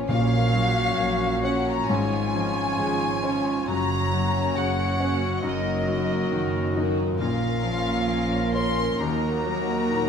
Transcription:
Already playing: A#2 F3 C#4 C#5
0.09 A#1 A#2 F#3 F#4 C#5 F5
0.53 F#3 C#4 F#4 C#5
0.98 A#1 A#2 A#3 C#4
1.43 C#4 F#4 C#5 F#5
1.67 A#5
1.88 G#1 G#2 F3 C#4 F4 C#5 G#5
2.35 F3 C#4 F4 C#5
2.79 G#1 G#2 G#3 C#4
3.24 C#4 F4 C#5
3.68 F#1 F#2 F#3 C#4 F#4 C#5 A#5
4.11 F#3 A#3 C#4 F#4 C#5
4.56 F#1 F#2 C#3 C#4 F#4 C#5 F#5
4.99 A#3 C#4 F#4 C#5
5.43 F#1 F#2 A#3 D#4 F#4 A#4 D#5
5.88 F#3 A#3 D#4 F#4 A#4
6.31 F#1 F#2 D#3 D#4
6.75 A#3 D#4 F#4 A#4
7.19 A#1 A#2 F3 A#3 C#4 F4 A#4 F5
7.64 F3
8.09 A#3 C#4
8.54 C#4 A#4 C6
9.00 D#2 D#3 F#3 D#4 F#4 A#5
9.46 F#3
9.91 A#2 A#4

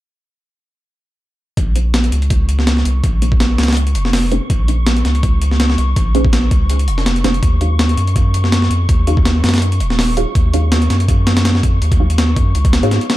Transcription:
1.57 A#1 C#6, kick, closed hi-hat
1.76 A#3 C#4 D#4 G#4 C5, closed hi-hat
1.94 snare, closed hi-hat
2.04 closed hi-hat
2.12 C#2, closed hi-hat
2.22 closed hi-hat
2.30 kick, closed hi-hat
2.49 closed hi-hat
2.59 snare
2.67 snare, closed hi-hat
2.77 snare
2.85 C2, closed hi-hat
3.04 A#1, kick, closed hi-hat
3.22 A#3 C#4 D#4 G#4 C5, closed hi-hat
3.32 kick
3.40 snare, closed hi-hat
3.58 C#2, snare, closed hi-hat
3.63 snare, closed hi-hat
3.68 snare, closed hi-hat
3.73 snare, closed hi-hat
3.77 closed hi-hat
3.87 closed hi-hat
3.95 F1, closed hi-hat
4.05 snare
4.13 snare, open hi-hat
4.32 A#3 C#4 D#4 G#4 C5, closed hi-hat
4.50 A#1, kick, closed hi-hat
4.68 A#3 C#4 D#4 G#4 C5, closed hi-hat
4.87 snare, closed hi-hat
4.97 closed hi-hat
5.05 C#2, snare, closed hi-hat
5.15 closed hi-hat
5.23 kick, closed hi-hat
5.42 closed hi-hat
5.51 snare
5.60 snare, closed hi-hat
5.70 snare
5.78 C2, closed hi-hat
5.96 A#1, kick, closed hi-hat
6.15 A#3 C#4 D#4 G#4 C5, closed hi-hat
6.25 kick
6.33 snare, closed hi-hat
6.51 C#2, kick, closed hi-hat
6.70 closed hi-hat
6.79 closed hi-hat
6.88 F1, closed hi-hat
6.98 snare
7.06 snare, closed hi-hat
7.16 closed hi-hat
7.24 F1 A#3 C#4 D#4 G#4 C5, snare, closed hi-hat
7.34 closed hi-hat
7.43 D#2, kick, closed hi-hat
7.61 D#4 F#4 G#4 C#5 F5, closed hi-hat
7.79 snare, closed hi-hat
7.89 closed hi-hat
7.97 F#2, closed hi-hat
8.07 closed hi-hat
8.16 kick, closed hi-hat
8.34 closed hi-hat
8.44 snare
8.52 snare, closed hi-hat
8.62 snare
8.70 F2, closed hi-hat
8.89 D#2, kick, closed hi-hat
9.07 D#4 F#4 G#4 C#5 F5, closed hi-hat
9.17 kick
9.25 snare, closed hi-hat
9.44 F#2, snare, closed hi-hat
9.49 snare, closed hi-hat
9.54 snare, closed hi-hat
9.58 snare, closed hi-hat
9.62 closed hi-hat
9.72 closed hi-hat
9.80 D#1, closed hi-hat
9.90 snare
9.99 snare, open hi-hat
10.17 D#4 F#4 G#4 C#5 F5, closed hi-hat
10.35 D#2, kick, closed hi-hat
10.54 D#4 F#4 G#4 C#5 F5, closed hi-hat
10.72 snare, closed hi-hat
10.82 closed hi-hat
10.90 F#2, snare, closed hi-hat
11.00 closed hi-hat
11.08 kick, closed hi-hat
11.27 snare, closed hi-hat
11.37 snare, closed hi-hat
11.45 snare, closed hi-hat
11.55 snare
11.63 F2, kick, closed hi-hat
11.81 D#2, closed hi-hat
11.92 kick, closed hi-hat
12.00 D#4 F#4 G#4 C#5 F5
12.10 closed hi-hat
12.18 snare, closed hi-hat
12.36 F#2, kick, closed hi-hat
12.55 C#2, closed hi-hat
12.65 kick, closed hi-hat
12.73 snare, closed hi-hat
12.83 G#2 D#4 F#4 G#4 C#5 F5, closed hi-hat
12.91 snare, closed hi-hat
13.01 closed hi-hat
13.10 snare, closed hi-hat

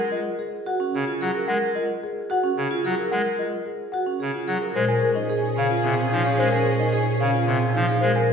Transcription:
0.12 F4 A#4 D#5
0.39 G#4
0.66 F#4 F#5
0.80 C#4
0.94 C#3 G#4
1.07 F4
1.21 F#3 G#4 F#5
1.35 A#4
1.48 G#3 A#4 F#5
1.75 F4 A#4 D#5
2.04 G#4
2.30 F#4 F#5
2.44 C#4
2.57 C#3 G#4
2.71 F4
2.85 F#3 G#4 F#5
2.98 A#4
3.11 G#3 A#4 F#5
3.39 F4 A#4 D#5
3.66 G#4
3.92 F#4 F#5
4.07 C#4
4.20 C#3 G#4
4.34 F4
4.47 F#3 G#4 F#5
4.61 A#4
4.74 A#2 G#3 C#4 G#4 A#4 C5
4.88 A#4 G#5
5.03 A#4
5.15 D#4 D#5
5.30 G#4
5.56 C#3 C#4 F5
5.71 F4
5.84 C3 C4 G#4
6.11 F3 D#4 F5
6.25 G#4 F5
6.38 G#3 A#4 C5
6.52 A#4 G#5
6.66 A#4
6.80 D#4 D#5
6.92 G#4
7.20 C#3 C#4 F5
7.34 F4
7.47 C3 C4 G#4
7.74 F3 D#4 F5
7.88 G#4 F5
8.01 G#3 A#4 C5
8.16 A#4 G#5
8.27 A#4

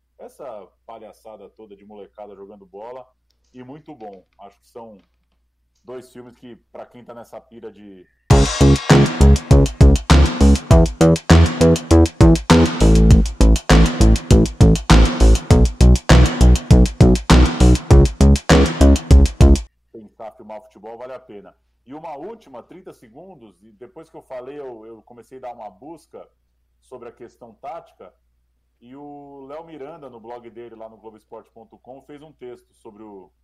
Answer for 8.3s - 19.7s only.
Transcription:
8.31 C#2, kick, closed hi-hat, crash
8.46 closed hi-hat
8.61 C#2, closed hi-hat
8.76 closed hi-hat
8.90 C#2, snare, clap, closed hi-hat
9.06 closed hi-hat
9.21 C#2, closed hi-hat
9.36 closed hi-hat
9.51 C#2, kick, closed hi-hat
9.66 closed hi-hat
9.81 C#2, kick, closed hi-hat
9.96 closed hi-hat
10.10 C#2, snare, clap, closed hi-hat
10.26 closed hi-hat
10.41 C#2, open hi-hat
10.55 closed hi-hat
10.71 E2, kick, closed hi-hat
10.86 closed hi-hat
11.01 E2, closed hi-hat
11.16 closed hi-hat
11.30 E2, snare, clap, closed hi-hat
11.46 closed hi-hat
11.61 E2, closed hi-hat
11.76 closed hi-hat
11.91 E2, closed hi-hat
12.06 closed hi-hat
12.21 E2, kick, closed hi-hat
12.35 closed hi-hat
12.50 E2, snare, clap, closed hi-hat
12.66 closed hi-hat
12.80 A1, open hi-hat
12.95 closed hi-hat
13.11 kick, closed hi-hat
13.26 closed hi-hat
13.41 A1, closed hi-hat
13.56 closed hi-hat
13.70 A1, snare, clap, closed hi-hat
13.86 closed hi-hat
14.00 A1, closed hi-hat
14.16 closed hi-hat
14.31 A1, kick, closed hi-hat
14.46 closed hi-hat
14.61 A1, kick, closed hi-hat
14.75 closed hi-hat
14.90 A1, snare, clap, closed hi-hat
15.05 closed hi-hat
15.20 A1, open hi-hat
15.35 closed hi-hat
15.51 B1, kick, closed hi-hat
15.65 closed hi-hat
15.81 B1, closed hi-hat
15.96 closed hi-hat
16.10 B1, snare, clap, closed hi-hat
16.26 closed hi-hat
16.41 B1, closed hi-hat
16.56 closed hi-hat
16.71 B1, kick, closed hi-hat
16.86 closed hi-hat
17.01 B1, kick, closed hi-hat
17.15 closed hi-hat
17.30 B1, snare, clap, closed hi-hat
17.46 closed hi-hat
17.60 B1, open hi-hat
17.75 closed hi-hat
17.91 C#2, kick, closed hi-hat
18.05 closed hi-hat
18.21 C#2, closed hi-hat
18.36 closed hi-hat
18.50 C#2, snare, clap, closed hi-hat
18.66 closed hi-hat
18.81 C#2, closed hi-hat
18.96 closed hi-hat
19.11 C#2, kick, closed hi-hat
19.26 closed hi-hat
19.41 C#2, kick, closed hi-hat
19.56 closed hi-hat

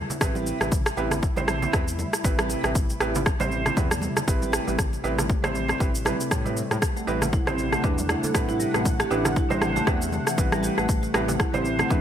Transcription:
Already playing: C3 G3 A3 E4
0.10 muted conga, low conga, shaker
0.21 A1 C4 E4 G4 B4, kick, cross-stick, shaker
0.35 high conga, shaker
0.47 muted conga, shaker
0.61 A1 C4 E4 G4 B4, cross-stick, high conga, shaker
0.72 kick, mid tom, shaker
0.86 cross-stick, muted conga, shaker
0.97 A1 C4 E4 G4 B4, shaker
1.11 cross-stick, low conga, shaker
1.23 kick, shaker
1.36 A1 C4 E4 G4 C5, high conga, low conga, shaker
1.48 cross-stick, mid tom, shaker
1.62 muted conga, low conga, shaker
1.73 E2 C4 E4 G4 B4, kick, cross-stick, shaker
1.88 shaker
1.99 mid tom, high conga, shaker
2.13 cross-stick, muted conga, shaker
2.24 A1 C4 E4 G4 B4, kick, high conga, shaker
2.39 cross-stick, high conga, shaker
2.50 muted conga, shaker
2.64 A1 C4 E4 G4 B4, cross-stick, high conga, shaker
2.75 kick, shaker
2.90 muted conga, shaker
3.00 A1 C4 E4 G4 B4, cross-stick, shaker
3.15 low conga, shaker
3.26 kick, cross-stick, shaker
3.40 A1 C4 E4 G4 C5, high conga, low conga, shaker
3.52 high conga, shaker
3.66 cross-stick, muted conga, low conga, shaker
3.77 E2 C4 E4 G4 B4, kick, mid tom, shaker
3.91 cross-stick, mid tom, shaker
4.02 mid tom, high conga, shaker
4.17 cross-stick, muted conga, low conga, shaker
4.28 A1 C4 E4 G4 B4, kick, shaker
4.42 high conga, shaker
4.52 cross-stick, muted conga, shaker
4.67 A1 C4 E4 G4 B4, high conga, shaker
4.79 kick, cross-stick, mid tom, shaker
4.93 muted conga, shaker
5.04 A1 C4 E4 G4 B4, shaker
5.19 cross-stick, low conga, shaker
5.30 kick, muted conga, shaker
5.44 A1 C4 E4 G4 C5, cross-stick, high conga, low conga, shaker
5.55 mid tom, shaker
5.69 cross-stick, muted conga, low conga, shaker
5.80 A1 C4 E4 G4 B4, kick, shaker
5.95 shaker
6.05 C4 E4 G4 B4, cross-stick, mid tom, high conga, shaker
6.21 muted conga, shaker
6.31 A2, kick, cross-stick, high conga, shaker
6.45 C4 E4 G4 B4, high conga, shaker
6.57 muted conga, shaker
6.71 A2, cross-stick, high conga, shaker
6.82 F#5, kick, cross-stick, shaker
6.97 A3, muted conga, shaker
7.07 A1 G3 C4 E4 G4 B4, shaker
7.22 cross-stick, low conga, shaker
7.33 E4, kick, muted conga, shaker
7.47 A1 C4 E4 G4 C5, cross-stick, high conga, low conga, shaker
7.58 high conga, shaker
7.73 A3, cross-stick, muted conga, low conga, shaker
7.84 E2 C4 D4 E4 G4 B4, kick, mid tom, shaker
7.98 mid tom, shaker
8.09 E4, cross-stick, mid tom, high conga, shaker
8.23 A4, muted conga, low conga, shaker
8.35 A1 C4 E4 G4 B4, kick, cross-stick, shaker
8.49 E4, high conga, shaker
8.60 G3, muted conga, shaker
8.74 A1 A3 C4 E4 G4 B4, cross-stick, high conga, shaker
8.85 kick, mid tom, shaker
9.00 G4, cross-stick, muted conga, shaker
9.11 A1 C4 D4 E4 G4 B4, shaker
9.25 cross-stick, low conga, shaker
9.36 E4, kick, muted conga, shaker
9.50 A1 G3 C4 E4 G4 C5, high conga, low conga, shaker
9.62 cross-stick, mid tom, shaker
9.76 A3, muted conga, low conga, shaker
9.87 E2 A3 C4 E4 G4 B4, kick, cross-stick, shaker
10.02 shaker
10.12 A3, mid tom, high conga, shaker
10.27 E3, cross-stick, muted conga, shaker
10.38 A1 C4 E4 G4 B4, kick, high conga, shaker
10.52 G3, cross-stick, high conga, shaker
10.63 G4, muted conga, shaker
10.78 A1 A3 C4 E4 G4 B4, cross-stick, high conga, shaker
10.89 kick, shaker
11.03 A3, muted conga, shaker
11.14 A1 G3 C4 E4 G4 B4, cross-stick, shaker
11.28 low conga, shaker
11.40 E4, kick, cross-stick, shaker
11.54 A1 C4 E4 G4 C5, high conga, low conga, shaker
11.64 high conga, shaker
11.79 A3, cross-stick, muted conga, low conga, shaker
11.90 E2 C4 D4 E4 G4 B4, kick, mid tom, shaker

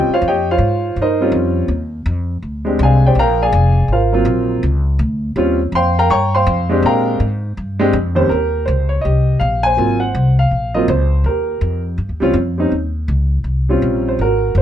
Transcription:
Already playing: G4 C#5 D#5 G5
0.09 muted upright bass stroke
0.13 F4 C5 C#5 F5
0.22 F2
0.28 G4 C#5 D#5 G5
0.51 F4 C5 C#5 F5
0.58 G#2
0.96 G2
1.01 D#4 A#4 C5 D#5
1.21 G3 C4 C#4 F4
1.32 F2
1.68 D#2
2.06 F2
2.42 D2
2.65 G#3 C4 D4 G4
2.79 C2
2.83 G#4 D5 F5 G#5
3.06 G4 C5 D5 G5
3.15 A#1 F5
3.19 A#4 G5 A#5
3.42 G#4 D5 F5 G#5
3.52 F1
3.88 G#1
3.92 F4 A#4 C5 F5
4.12 F#3 A#3 C4 F4
4.25 A#1
4.63 C#2
4.99 D2
5.36 D#2 G3 C4 C#4 F4
5.72 F2 F5 G5 C6
5.76 C5
5.99 A#4 F5 G5 A#5
6.10 G2 C#5 G5 A#5 C#6
6.35 C5 F5 G5 C6
6.46 F2
6.69 G#3 C4 D4 G4
6.82 A#2 A#4 F5 G5 A#5
7.20 G#2
7.57 G2
7.79 G#3 C4 D4 G4
7.93 F2
8.15 D#2 G3 C4 C#4 G4 C5
8.29 D#2 G4 A#4
8.66 C#2 C5
8.89 C#5
9.01 C2 G4 D#5
9.40 A#1 F5
9.63 C5 G#5
9.77 G#1 F#3 A#3 C4 F4
10.00 F#5
10.15 C2
10.39 F5
10.51 A#1
10.74 F#3 A#3 C4 F4 D#5
10.88 C#2 C5
11.24 D#2 A#4
11.29 G4
11.61 F2
11.98 G2
12.09 D#2
12.20 C#2 G3 C4 C#4 F4
12.34 F2
12.58 G3 C4 C#4 D#4
12.72 D#2
13.08 C#2
13.44 C2
13.69 G3 C4 C#4 F4
13.82 A#1
14.08 C5
14.19 G#1 F#4 A#4
14.55 F#1 C5

